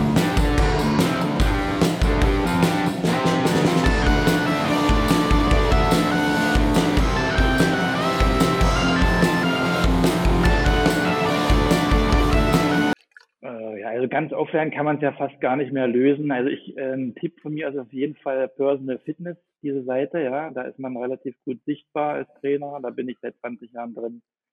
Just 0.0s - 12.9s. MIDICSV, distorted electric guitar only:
0, 0, Header, 1, 3, 480
1, 0, Start_track
1, 0, Tempo, 412655
1, 670, Time_signature, 4, 2, 24, 8
1, 15040, End_track
2, 0, Start_track
2, 0, Title_t, "Distorted electric guitar"
2, 0, Program_c, 0, 30
2, 0, Note_on_c, 0, 50, 68
2, 0, Note_on_c, 0, 57, 71
2, 151, Note_off_c, 0, 50, 0
2, 158, Note_off_c, 0, 57, 0
2, 192, Note_on_c, 0, 55, 100
2, 204, Note_on_c, 0, 67, 107
2, 205, Note_on_c, 0, 62, 95
2, 424, Note_off_c, 0, 55, 0
2, 430, Note_off_c, 0, 62, 0
2, 430, Note_off_c, 0, 67, 0
2, 444, Note_on_c, 0, 62, 90
2, 449, Note_on_c, 0, 69, 90
2, 460, Note_on_c, 0, 74, 98
2, 670, Note_off_c, 0, 62, 0
2, 672, Note_off_c, 0, 69, 0
2, 678, Note_off_c, 0, 74, 0
2, 690, Note_on_c, 0, 50, 105
2, 705, Note_on_c, 0, 57, 106
2, 715, Note_on_c, 0, 62, 110
2, 913, Note_off_c, 0, 50, 0
2, 920, Note_off_c, 0, 57, 0
2, 925, Note_off_c, 0, 62, 0
2, 956, Note_on_c, 0, 50, 70
2, 958, Note_on_c, 0, 57, 73
2, 1125, Note_off_c, 0, 50, 0
2, 1126, Note_off_c, 0, 57, 0
2, 1167, Note_on_c, 0, 48, 87
2, 1180, Note_on_c, 0, 55, 86
2, 1186, Note_on_c, 0, 60, 99
2, 1391, Note_off_c, 0, 48, 0
2, 1397, Note_off_c, 0, 55, 0
2, 1401, Note_off_c, 0, 60, 0
2, 1416, Note_on_c, 0, 50, 66
2, 1417, Note_on_c, 0, 57, 82
2, 1595, Note_off_c, 0, 50, 0
2, 1595, Note_off_c, 0, 57, 0
2, 1643, Note_on_c, 0, 55, 95
2, 1649, Note_on_c, 0, 67, 113
2, 1651, Note_on_c, 0, 62, 109
2, 2109, Note_off_c, 0, 55, 0
2, 2112, Note_off_c, 0, 67, 0
2, 2113, Note_off_c, 0, 62, 0
2, 2367, Note_on_c, 0, 50, 91
2, 2380, Note_on_c, 0, 57, 93
2, 2388, Note_on_c, 0, 62, 104
2, 2591, Note_off_c, 0, 50, 0
2, 2596, Note_off_c, 0, 57, 0
2, 2601, Note_off_c, 0, 62, 0
2, 2601, Note_on_c, 0, 55, 99
2, 2615, Note_on_c, 0, 62, 104
2, 2625, Note_on_c, 0, 67, 117
2, 2828, Note_off_c, 0, 55, 0
2, 2835, Note_off_c, 0, 62, 0
2, 2839, Note_off_c, 0, 67, 0
2, 2843, Note_on_c, 0, 53, 97
2, 2848, Note_on_c, 0, 60, 92
2, 2858, Note_on_c, 0, 65, 90
2, 3069, Note_off_c, 0, 53, 0
2, 3071, Note_off_c, 0, 60, 0
2, 3076, Note_off_c, 0, 65, 0
2, 3081, Note_on_c, 0, 55, 85
2, 3084, Note_on_c, 0, 62, 90
2, 3091, Note_on_c, 0, 67, 99
2, 3307, Note_off_c, 0, 55, 0
2, 3309, Note_off_c, 0, 62, 0
2, 3312, Note_off_c, 0, 67, 0
2, 3576, Note_on_c, 0, 60, 97
2, 3586, Note_on_c, 0, 67, 108
2, 3591, Note_on_c, 0, 72, 101
2, 4034, Note_off_c, 0, 60, 0
2, 4040, Note_off_c, 0, 67, 0
2, 4042, Note_off_c, 0, 72, 0
2, 4047, Note_on_c, 0, 50, 94
2, 4057, Note_on_c, 0, 57, 99
2, 4061, Note_on_c, 0, 62, 107
2, 4270, Note_off_c, 0, 50, 0
2, 4275, Note_off_c, 0, 57, 0
2, 4277, Note_off_c, 0, 62, 0
2, 4277, Note_on_c, 0, 53, 85
2, 4287, Note_on_c, 0, 60, 99
2, 4296, Note_on_c, 0, 65, 100
2, 4505, Note_off_c, 0, 53, 0
2, 4510, Note_off_c, 0, 60, 0
2, 4514, Note_off_c, 0, 65, 0
2, 4516, Note_on_c, 0, 50, 99
2, 4526, Note_on_c, 0, 57, 107
2, 4538, Note_on_c, 0, 62, 112
2, 4758, Note_off_c, 0, 50, 0
2, 4758, Note_off_c, 0, 57, 0
2, 4762, Note_on_c, 0, 50, 75
2, 4763, Note_on_c, 0, 57, 83
2, 4765, Note_off_c, 0, 62, 0
2, 4769, Note_on_c, 0, 62, 93
2, 4971, Note_off_c, 0, 50, 0
2, 4976, Note_on_c, 0, 50, 84
2, 4980, Note_off_c, 0, 57, 0
2, 4985, Note_on_c, 0, 57, 89
2, 4991, Note_off_c, 0, 62, 0
2, 4995, Note_on_c, 0, 62, 90
2, 5210, Note_off_c, 0, 57, 0
2, 5212, Note_off_c, 0, 50, 0
2, 5217, Note_off_c, 0, 62, 0
2, 5224, Note_on_c, 0, 57, 103
2, 5226, Note_on_c, 0, 50, 99
2, 5231, Note_on_c, 0, 62, 96
2, 5410, Note_off_c, 0, 50, 0
2, 5415, Note_off_c, 0, 57, 0
2, 5424, Note_on_c, 0, 50, 112
2, 5429, Note_on_c, 0, 57, 99
2, 5430, Note_off_c, 0, 62, 0
2, 5444, Note_on_c, 0, 62, 118
2, 5664, Note_off_c, 0, 50, 0
2, 5670, Note_off_c, 0, 57, 0
2, 5678, Note_on_c, 0, 50, 78
2, 5679, Note_off_c, 0, 62, 0
2, 5684, Note_on_c, 0, 57, 86
2, 5693, Note_on_c, 0, 62, 100
2, 5928, Note_off_c, 0, 50, 0
2, 5937, Note_off_c, 0, 62, 0
2, 5941, Note_off_c, 0, 57, 0
2, 5942, Note_on_c, 0, 50, 97
2, 5951, Note_on_c, 0, 62, 96
2, 5955, Note_on_c, 0, 57, 94
2, 6163, Note_off_c, 0, 50, 0
2, 6170, Note_off_c, 0, 57, 0
2, 6170, Note_off_c, 0, 62, 0
2, 6177, Note_on_c, 0, 50, 87
2, 6184, Note_on_c, 0, 57, 86
2, 6184, Note_on_c, 0, 62, 92
2, 6417, Note_off_c, 0, 57, 0
2, 6420, Note_off_c, 0, 50, 0
2, 6426, Note_off_c, 0, 62, 0
2, 6431, Note_on_c, 0, 57, 108
2, 6434, Note_on_c, 0, 50, 93
2, 6440, Note_on_c, 0, 62, 100
2, 6645, Note_off_c, 0, 50, 0
2, 6651, Note_off_c, 0, 57, 0
2, 6655, Note_off_c, 0, 62, 0
2, 6659, Note_on_c, 0, 50, 91
2, 6665, Note_on_c, 0, 57, 83
2, 6669, Note_on_c, 0, 62, 94
2, 6887, Note_off_c, 0, 50, 0
2, 6892, Note_off_c, 0, 57, 0
2, 6901, Note_on_c, 0, 50, 79
2, 6906, Note_on_c, 0, 57, 86
2, 6907, Note_off_c, 0, 62, 0
2, 6921, Note_on_c, 0, 62, 91
2, 7133, Note_off_c, 0, 50, 0
2, 7145, Note_off_c, 0, 57, 0
2, 7145, Note_off_c, 0, 62, 0
2, 7147, Note_on_c, 0, 50, 89
2, 7159, Note_on_c, 0, 57, 102
2, 7159, Note_on_c, 0, 62, 109
2, 7388, Note_off_c, 0, 50, 0
2, 7399, Note_off_c, 0, 57, 0
2, 7402, Note_on_c, 0, 50, 89
2, 7405, Note_off_c, 0, 62, 0
2, 7413, Note_on_c, 0, 57, 105
2, 7419, Note_on_c, 0, 62, 103
2, 7621, Note_off_c, 0, 50, 0
2, 7633, Note_off_c, 0, 57, 0
2, 7635, Note_on_c, 0, 50, 94
2, 7646, Note_off_c, 0, 62, 0
2, 7647, Note_on_c, 0, 57, 99
2, 7660, Note_on_c, 0, 62, 98
2, 7874, Note_off_c, 0, 50, 0
2, 7880, Note_off_c, 0, 57, 0
2, 7888, Note_on_c, 0, 50, 84
2, 7889, Note_off_c, 0, 62, 0
2, 7894, Note_on_c, 0, 57, 100
2, 7903, Note_on_c, 0, 62, 93
2, 8103, Note_off_c, 0, 50, 0
2, 8106, Note_off_c, 0, 57, 0
2, 8110, Note_off_c, 0, 62, 0
2, 8131, Note_on_c, 0, 48, 92
2, 8137, Note_on_c, 0, 55, 94
2, 8143, Note_on_c, 0, 60, 112
2, 8339, Note_off_c, 0, 48, 0
2, 8353, Note_on_c, 0, 48, 109
2, 8359, Note_off_c, 0, 55, 0
2, 8371, Note_off_c, 0, 60, 0
2, 8373, Note_on_c, 0, 55, 104
2, 8376, Note_on_c, 0, 60, 123
2, 8597, Note_off_c, 0, 48, 0
2, 8603, Note_off_c, 0, 55, 0
2, 8611, Note_on_c, 0, 48, 87
2, 8613, Note_off_c, 0, 60, 0
2, 8617, Note_on_c, 0, 55, 89
2, 8617, Note_on_c, 0, 60, 85
2, 8836, Note_off_c, 0, 48, 0
2, 8839, Note_off_c, 0, 55, 0
2, 8850, Note_on_c, 0, 48, 78
2, 8853, Note_on_c, 0, 55, 90
2, 8855, Note_off_c, 0, 60, 0
2, 8859, Note_on_c, 0, 60, 90
2, 9062, Note_off_c, 0, 48, 0
2, 9076, Note_off_c, 0, 55, 0
2, 9076, Note_on_c, 0, 48, 96
2, 9088, Note_off_c, 0, 60, 0
2, 9090, Note_on_c, 0, 55, 99
2, 9092, Note_on_c, 0, 60, 111
2, 9305, Note_off_c, 0, 48, 0
2, 9309, Note_off_c, 0, 55, 0
2, 9312, Note_off_c, 0, 60, 0
2, 9319, Note_on_c, 0, 48, 94
2, 9323, Note_on_c, 0, 55, 117
2, 9326, Note_on_c, 0, 60, 103
2, 9550, Note_off_c, 0, 48, 0
2, 9562, Note_off_c, 0, 55, 0
2, 9564, Note_on_c, 0, 48, 100
2, 9567, Note_off_c, 0, 60, 0
2, 9576, Note_on_c, 0, 55, 99
2, 9581, Note_on_c, 0, 60, 103
2, 9781, Note_off_c, 0, 48, 0
2, 9787, Note_off_c, 0, 55, 0
2, 9788, Note_off_c, 0, 60, 0
2, 9795, Note_on_c, 0, 48, 98
2, 9801, Note_on_c, 0, 55, 98
2, 9801, Note_on_c, 0, 60, 100
2, 10017, Note_off_c, 0, 48, 0
2, 10020, Note_off_c, 0, 55, 0
2, 10020, Note_off_c, 0, 60, 0
2, 10033, Note_on_c, 0, 41, 101
2, 10040, Note_on_c, 0, 48, 111
2, 10049, Note_on_c, 0, 53, 100
2, 10233, Note_off_c, 0, 41, 0
2, 10246, Note_off_c, 0, 48, 0
2, 10247, Note_on_c, 0, 41, 98
2, 10254, Note_off_c, 0, 53, 0
2, 10260, Note_on_c, 0, 48, 110
2, 10268, Note_on_c, 0, 53, 117
2, 10495, Note_off_c, 0, 48, 0
2, 10499, Note_off_c, 0, 41, 0
2, 10509, Note_on_c, 0, 48, 93
2, 10513, Note_on_c, 0, 41, 94
2, 10517, Note_off_c, 0, 53, 0
2, 10531, Note_on_c, 0, 53, 94
2, 10716, Note_off_c, 0, 41, 0
2, 10730, Note_on_c, 0, 41, 79
2, 10731, Note_off_c, 0, 48, 0
2, 10733, Note_off_c, 0, 53, 0
2, 10744, Note_on_c, 0, 48, 78
2, 10747, Note_on_c, 0, 53, 93
2, 10961, Note_off_c, 0, 41, 0
2, 10971, Note_off_c, 0, 48, 0
2, 10975, Note_off_c, 0, 53, 0
2, 10975, Note_on_c, 0, 41, 93
2, 10985, Note_on_c, 0, 48, 99
2, 10989, Note_on_c, 0, 53, 108
2, 11208, Note_off_c, 0, 41, 0
2, 11217, Note_off_c, 0, 48, 0
2, 11222, Note_on_c, 0, 41, 104
2, 11223, Note_off_c, 0, 53, 0
2, 11231, Note_on_c, 0, 48, 110
2, 11237, Note_on_c, 0, 53, 117
2, 11444, Note_off_c, 0, 41, 0
2, 11458, Note_on_c, 0, 41, 97
2, 11460, Note_off_c, 0, 48, 0
2, 11464, Note_off_c, 0, 53, 0
2, 11474, Note_on_c, 0, 48, 98
2, 11478, Note_on_c, 0, 53, 104
2, 11692, Note_off_c, 0, 41, 0
2, 11703, Note_off_c, 0, 48, 0
2, 11704, Note_off_c, 0, 53, 0
2, 11706, Note_on_c, 0, 41, 93
2, 11717, Note_on_c, 0, 48, 87
2, 11718, Note_on_c, 0, 53, 96
2, 11947, Note_off_c, 0, 41, 0
2, 11955, Note_off_c, 0, 48, 0
2, 11961, Note_off_c, 0, 53, 0
2, 11961, Note_on_c, 0, 41, 85
2, 11969, Note_on_c, 0, 48, 84
2, 11975, Note_on_c, 0, 53, 97
2, 12181, Note_off_c, 0, 41, 0
2, 12185, Note_off_c, 0, 48, 0
2, 12188, Note_off_c, 0, 53, 0
2, 12208, Note_on_c, 0, 57, 111
2, 12211, Note_on_c, 0, 50, 99
2, 12217, Note_on_c, 0, 62, 109
2, 12439, Note_off_c, 0, 50, 0
2, 12443, Note_on_c, 0, 50, 93
2, 12451, Note_off_c, 0, 57, 0
2, 12453, Note_off_c, 0, 62, 0
2, 12456, Note_on_c, 0, 57, 103
2, 12458, Note_on_c, 0, 62, 90
2, 12675, Note_off_c, 0, 50, 0
2, 12680, Note_on_c, 0, 50, 79
2, 12682, Note_off_c, 0, 62, 0
2, 12683, Note_off_c, 0, 57, 0
2, 12687, Note_on_c, 0, 57, 88
2, 12687, Note_on_c, 0, 62, 85
2, 12892, Note_off_c, 0, 50, 0
2, 12905, Note_off_c, 0, 57, 0
2, 12906, Note_on_c, 0, 50, 86
2, 12914, Note_off_c, 0, 62, 0
2, 12919, Note_on_c, 0, 57, 91
2, 12928, Note_on_c, 0, 62, 98
2, 13124, Note_off_c, 0, 50, 0
2, 13127, Note_off_c, 0, 57, 0
2, 13137, Note_off_c, 0, 62, 0
2, 13138, Note_on_c, 0, 50, 93
2, 13141, Note_on_c, 0, 57, 108
2, 13151, Note_on_c, 0, 62, 103
2, 13366, Note_off_c, 0, 50, 0
2, 13374, Note_off_c, 0, 57, 0
2, 13377, Note_off_c, 0, 62, 0
2, 13380, Note_on_c, 0, 50, 88
2, 13388, Note_on_c, 0, 57, 95
2, 13391, Note_on_c, 0, 62, 93
2, 13625, Note_off_c, 0, 50, 0
2, 13629, Note_off_c, 0, 57, 0
2, 13638, Note_off_c, 0, 62, 0
2, 13639, Note_on_c, 0, 50, 85
2, 13643, Note_on_c, 0, 57, 96
2, 13652, Note_on_c, 0, 62, 107
2, 13853, Note_off_c, 0, 50, 0
2, 13867, Note_on_c, 0, 50, 86
2, 13870, Note_off_c, 0, 57, 0
2, 13874, Note_off_c, 0, 62, 0
2, 13884, Note_on_c, 0, 57, 98
2, 13888, Note_on_c, 0, 62, 98
2, 14109, Note_off_c, 0, 50, 0
2, 14109, Note_off_c, 0, 57, 0
2, 14120, Note_off_c, 0, 62, 0
2, 14123, Note_on_c, 0, 50, 99
2, 14123, Note_on_c, 0, 57, 103
2, 14134, Note_on_c, 0, 62, 113
2, 14358, Note_off_c, 0, 50, 0
2, 14361, Note_off_c, 0, 57, 0
2, 14364, Note_off_c, 0, 62, 0
2, 14372, Note_on_c, 0, 50, 83
2, 14374, Note_on_c, 0, 57, 93
2, 14378, Note_on_c, 0, 62, 100
2, 14600, Note_off_c, 0, 50, 0
2, 14607, Note_off_c, 0, 57, 0
2, 14609, Note_off_c, 0, 62, 0
2, 14614, Note_on_c, 0, 50, 89
2, 14621, Note_on_c, 0, 57, 85
2, 14623, Note_on_c, 0, 62, 102
2, 14832, Note_off_c, 0, 50, 0
2, 14844, Note_off_c, 0, 57, 0
2, 14846, Note_on_c, 0, 50, 92
2, 14847, Note_off_c, 0, 62, 0
2, 14858, Note_on_c, 0, 57, 94
2, 14861, Note_on_c, 0, 62, 101
2, 15040, Note_off_c, 0, 50, 0
2, 15040, Note_off_c, 0, 57, 0
2, 15040, Note_off_c, 0, 62, 0
2, 15040, End_track
3, 0, Start_track
3, 0, Title_t, "Muted distorted electric guitar strokes"
3, 2141, Note_on_c, 9, 29, 62
3, 2257, Note_off_c, 9, 29, 0
3, 3333, Note_on_c, 9, 29, 64
3, 3450, Note_off_c, 9, 29, 0
3, 15040, End_track
0, 0, End_of_file